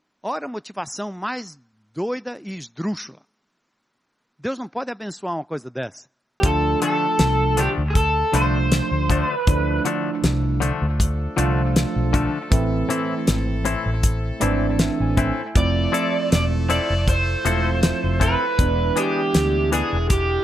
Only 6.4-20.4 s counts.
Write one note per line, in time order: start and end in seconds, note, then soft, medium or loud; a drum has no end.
6.41 6.74 D2 medium
6.41 7.62 F3 medium
6.41 7.62 A3 medium
6.41 7.63 D4 medium
6.41 7.63 F4 medium
6.41 kick loud
6.41 closed hi-hat medium
6.45 6.82 A4 medium
6.82 7.05 D3 medium
6.82 7.06 F3 medium
6.82 7.06 A3 medium
6.82 7.06 D4 medium
6.82 7.60 A4 medium
6.82 closed hi-hat medium
7.19 7.66 C2 medium
7.19 snare loud
7.19 closed hi-hat medium
7.57 7.81 D3 medium
7.57 7.81 F3 medium
7.57 7.82 A3 medium
7.57 7.82 D4 medium
7.57 7.68 G4 medium
7.57 closed hi-hat medium
7.78 8.22 D2 medium
7.90 7.96 G#4 medium
7.95 8.35 A4 medium
7.95 kick medium
7.95 closed hi-hat medium
8.32 8.80 C2 medium
8.32 8.57 D3 medium
8.32 9.24 F3 medium
8.32 8.57 F3 medium
8.32 9.24 A3 medium
8.32 8.58 A3 medium
8.32 9.24 D4 medium
8.32 8.58 D4 medium
8.32 9.24 F4 medium
8.32 9.29 C5 medium
8.32 closed hi-hat medium
8.72 snare loud
8.72 closed hi-hat medium
8.91 9.22 D2 medium
9.09 9.33 D3 medium
9.09 9.34 F3 medium
9.09 9.34 A3 medium
9.09 9.34 D4 medium
9.09 kick medium
9.09 closed hi-hat medium
9.29 9.82 B4 medium
9.46 9.78 D2 medium
9.46 10.67 F3 medium
9.46 12.48 F3 medium
9.46 15.51 A3 medium
9.46 10.68 A3 medium
9.46 12.48 D4 medium
9.46 10.68 D4 medium
9.46 10.68 E4 medium
9.46 15.51 A4 medium
9.46 kick loud
9.46 closed hi-hat medium
9.85 10.09 D3 medium
9.85 10.10 F3 medium
9.85 10.10 A3 medium
9.85 10.10 D4 medium
9.85 closed hi-hat medium
10.23 10.69 C2 medium
10.23 snare loud
10.23 closed hi-hat medium
10.60 10.85 D3 medium
10.60 10.85 F3 medium
10.60 10.85 A3 loud
10.60 10.86 D4 medium
10.60 closed hi-hat medium
10.82 11.26 D2 medium
11.00 kick medium
11.00 closed hi-hat medium
11.36 11.84 C2 medium
11.36 11.61 D3 medium
11.36 12.28 F3 medium
11.36 11.61 F3 medium
11.36 12.28 A3 medium
11.36 11.61 A3 medium
11.36 12.28 D4 medium
11.36 11.62 D4 medium
11.36 12.29 F4 medium
11.36 closed hi-hat medium
11.76 snare loud
11.76 closed hi-hat medium
11.96 12.26 B1 medium
12.13 12.37 D3 medium
12.13 12.37 F3 loud
12.13 12.38 A3 medium
12.13 12.38 D4 loud
12.13 kick medium
12.13 closed hi-hat medium
12.50 12.82 A1 medium
12.50 13.71 E3 medium
12.50 13.71 A3 medium
12.50 15.51 C4 medium
12.50 13.71 C4 medium
12.50 20.44 E4 medium
12.50 13.72 E4 medium
12.50 20.44 E5 medium
12.50 kick loud
12.50 closed hi-hat medium
12.89 13.13 A2 medium
12.89 13.13 E3 medium
12.89 13.14 C4 medium
12.89 13.14 E4 medium
12.89 closed hi-hat medium
13.27 13.74 G#1 medium
13.27 snare loud
13.27 closed hi-hat medium
13.65 13.89 A2 medium
13.65 13.89 E3 medium
13.65 13.89 C4 medium
13.65 13.90 E4 loud
13.65 closed hi-hat medium
13.86 14.30 A1 medium
14.03 kick medium
14.03 closed hi-hat medium
14.40 14.88 G#1 medium
14.40 14.65 A2 medium
14.40 15.31 E3 medium
14.40 14.65 E3 medium
14.40 15.31 A3 medium
14.40 15.32 C4 medium
14.40 14.65 C4 medium
14.40 15.32 D4 medium
14.40 14.66 E4 loud
14.40 14.76 D5 medium
14.40 closed hi-hat medium
14.79 14.98 E5 medium
14.79 snare loud
14.79 closed hi-hat medium
15.00 15.30 A1 medium
15.00 15.52 G#5 medium
15.17 15.41 A2 medium
15.17 15.41 E3 medium
15.17 15.42 C4 medium
15.17 15.42 E4 medium
15.17 kick medium
15.17 closed hi-hat medium
15.55 15.86 F1 loud
15.55 16.75 F3 medium
15.55 18.56 F3 medium
15.55 16.75 A3 medium
15.55 18.56 A3 medium
15.55 16.76 C4 medium
15.55 16.76 E4 medium
15.55 18.56 A4 medium
15.55 16.32 D5 loud
15.55 kick loud
15.55 closed hi-hat medium
15.92 16.16 F3 medium
15.92 16.17 C4 medium
15.92 16.17 E4 medium
15.92 16.17 A4 medium
15.92 closed hi-hat medium
16.32 16.78 E1 medium
16.32 16.43 D5 loud
16.32 snare loud
16.32 closed hi-hat medium
16.69 16.93 F3 medium
16.69 16.93 C4 medium
16.69 16.93 E4 medium
16.69 16.94 A4 medium
16.69 17.05 D5 medium
16.69 closed hi-hat medium
16.90 17.34 F1 medium
17.08 18.22 C5 loud
17.08 kick medium
17.08 closed hi-hat medium
17.45 17.91 E1 medium
17.45 18.36 F3 medium
17.45 17.69 F3 medium
17.45 18.36 A3 medium
17.45 17.69 C4 medium
17.45 18.36 C4 medium
17.45 17.69 E4 medium
17.45 18.36 F4 medium
17.45 17.70 A4 medium
17.45 closed hi-hat medium
17.83 snare loud
17.83 closed hi-hat medium
18.04 18.34 F1 medium
18.20 18.44 F3 medium
18.20 18.45 C4 medium
18.20 18.45 E4 medium
18.20 18.45 A4 medium
18.20 19.00 B4 medium
18.20 kick medium
18.20 closed hi-hat medium
18.58 18.89 E1 medium
18.58 20.44 D3 medium
18.58 19.79 E3 medium
18.58 20.44 G#3 medium
18.58 19.79 G#3 medium
18.58 19.79 B3 medium
18.58 20.44 D4 medium
18.58 19.80 D4 medium
18.58 kick loud
18.58 closed hi-hat medium
18.96 19.20 E3 medium
18.96 19.21 B3 medium
18.96 19.21 D4 medium
18.96 19.73 G4 medium
18.96 19.21 G#4 medium
18.96 closed hi-hat medium
19.34 19.81 D2 medium
19.34 snare loud
19.34 closed hi-hat medium
19.72 19.96 E3 medium
19.72 19.97 B3 medium
19.72 19.97 D4 medium
19.72 20.10 G#4 medium
19.72 19.97 G#4 medium
19.72 closed hi-hat medium
19.93 20.37 E1 medium
20.10 20.44 G4 medium
20.10 kick medium
20.10 closed hi-hat medium